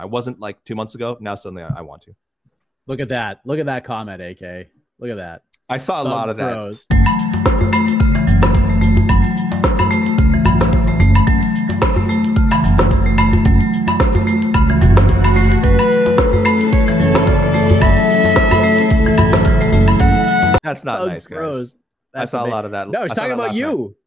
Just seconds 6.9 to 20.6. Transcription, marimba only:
6.91 7.00 F#3 medium
7.61 7.71 A3 medium
7.73 7.87 A3 loud
8.00 8.09 C#3 medium
8.15 8.27 E3 loud
8.27 8.68 F#3 medium
8.70 8.81 A3 medium
8.82 8.96 A3 medium
9.09 9.18 F#3 medium
9.79 9.90 A3 medium
9.91 10.05 A3 loud
10.18 10.27 C#3 medium
10.34 10.45 E3 loud
10.46 10.87 F#3 medium
10.88 10.99 A3 medium
11.00 11.15 A3 loud
11.27 11.36 F#3 loud
11.97 12.08 A3 medium
12.09 12.24 A3 loud
12.36 12.45 C#3 medium
12.52 12.63 E3 loud
12.64 13.05 F#3 medium
13.06 13.17 A3 medium
13.18 13.33 A3 loud
13.46 13.54 F#3 medium
14.15 14.26 A3 medium
14.27 14.42 A3 medium
14.54 14.63 C#3 medium
14.69 14.81 E3 loud
14.82 15.23 F#3 medium
15.24 15.35 A3 medium
15.36 15.51 A3 medium
15.63 15.72 F#3 medium
16.33 16.44 A3 medium
16.45 16.60 A3 loud
16.88 16.99 E3 loud
17.00 17.26 F#3 medium
17.27 17.36 C#3 medium
17.42 17.53 A3 medium
17.54 17.69 A3 medium
17.82 17.90 F#3 loud
18.51 18.62 A3 medium
18.63 18.78 A3 loud
19.06 19.18 E3 loud
19.18 19.44 F#3 medium
19.45 19.54 C#3 medium
19.61 19.72 A3 medium
19.73 19.87 A3 medium
20.00 20.09 F#3 medium

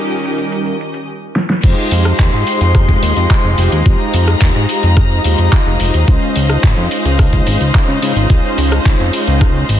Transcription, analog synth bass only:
1.64 1.74 F2 loud
1.92 2.13 F2 loud
2.19 2.30 D#2 loud
2.33 2.44 G#2 loud
2.61 2.98 F2 loud
3.03 3.13 D#2 medium
3.17 3.27 F2 medium
3.44 3.55 F1 medium
3.58 3.69 F1 loud
3.72 3.83 D#2 medium
3.86 3.97 F2 loud
4.14 4.35 F2 loud
4.41 4.52 D#2 loud
4.56 4.66 G#2 loud
4.83 5.20 F2 medium
5.25 5.36 D#2 medium
5.39 5.49 F2 medium
5.67 5.77 F1 medium
5.80 5.91 F1 loud
5.94 6.05 D#2 medium
6.08 6.19 C#2 loud
6.36 6.57 C#2 medium
6.63 6.74 G#1 loud
6.77 6.88 F2 loud
7.05 7.42 C#2 medium
7.47 7.58 G#1 medium
7.61 7.72 C#2 medium
7.88 7.99 C#3 medium
8.02 8.13 C#3 loud
8.16 8.27 G#1 medium
8.30 8.41 C#2 loud
8.58 8.79 C#2 medium
8.85 8.96 G#1 loud
9.00 9.10 F2 loud
9.28 9.64 C#2 loud
9.69 9.79 G#1 medium

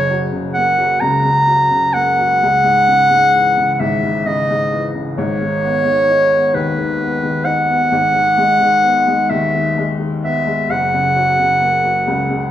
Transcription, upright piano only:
0.00 2.35 F#1 medium
0.00 2.35 F#2 medium
0.00 0.31 C#3 medium
0.10 0.77 F#3 medium
0.32 1.00 C#3 medium
0.56 1.92 A#3 medium
0.78 1.46 F#3 medium
1.02 2.36 C#2 medium
1.02 1.23 C#3 medium
1.25 1.69 C#3 soft
1.48 2.17 F#3 medium
1.71 2.38 C#3 soft
1.94 2.38 A#3 medium
2.18 2.40 F#3 medium
2.43 5.14 C#2 medium
2.64 3.09 G#2 medium
2.88 3.56 C#3 medium
3.11 3.79 G#2 soft
3.35 4.71 E3 medium
3.57 4.24 C#3 soft
3.80 5.13 G#1 medium
3.80 4.01 G#2 medium
4.03 4.48 G#2 soft
4.26 4.93 C#3 medium
4.50 5.16 G#2 medium
4.73 5.16 E3 medium
4.95 5.16 C#3 soft
5.17 7.88 G#1 medium
5.17 7.88 G#2 medium
5.41 5.83 D#3 medium
5.64 6.31 B3 medium
5.85 6.53 D#3 soft
6.10 7.44 D#4 medium
6.32 6.99 B3 medium
6.54 7.88 D#2 medium
6.54 6.77 D#3 medium
6.79 7.22 D#3 medium
7.01 7.67 B3 medium
7.23 7.90 D#3 medium
7.46 7.90 D#4 medium
7.69 7.91 B3 medium
7.92 10.66 G#1 medium
7.92 10.65 G#2 medium
8.14 8.59 D#3 medium
8.38 9.06 G#3 medium
8.61 9.29 D#3 medium
8.83 10.21 B3 medium
9.07 9.76 G#3 medium
9.30 10.65 D#2 medium
9.30 9.53 D#3 medium
9.54 9.98 D#3 soft
9.78 10.45 G#3 medium
10.00 10.67 D#3 medium
10.23 10.68 B3 medium
10.47 10.69 G#3 soft
10.70 12.51 F#1 medium
10.70 12.51 F#2 medium
10.94 11.38 C#3 medium
11.16 11.82 F#3 medium
11.40 12.06 C#3 soft
11.62 12.51 A#3 medium
11.84 12.51 F#3 soft
12.07 12.51 C#2 medium
12.07 12.29 C#3 medium
12.30 12.51 C#3 soft

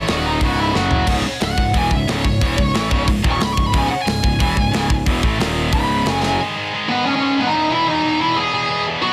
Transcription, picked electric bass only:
0.09 0.39 D#1 medium
0.41 0.72 C#1 medium
0.75 1.06 F#1 loud
1.07 1.23 C#1 medium
1.25 muted picked electric bass stroke soft
1.41 1.57 C#1 medium
1.58 1.73 C#1 medium
1.74 1.90 E1 medium
1.91 2.07 C#1 medium
2.08 2.23 C#1 medium
2.25 2.40 C#1 medium
2.41 2.57 E1 medium
2.58 2.73 C#1 medium
2.75 2.90 A1 medium
2.91 3.06 C#1 medium
3.07 3.23 C#1 medium
3.24 3.40 D#1 medium
3.41 3.56 C#1 medium
3.58 3.73 C#1 medium
3.74 3.89 C#1 loud
3.91 muted picked electric bass stroke soft
4.07 4.22 C#1 medium
4.24 4.39 C#1 medium
4.41 4.56 E1 medium
4.57 4.72 C#1 medium
4.74 4.89 C#1 loud
4.90 5.05 C#1 medium
5.06 5.22 E1 loud
5.23 5.39 A1 loud
5.40 5.71 D#1 medium
5.73 6.04 C#1 medium
6.06 6.37 F#1 medium

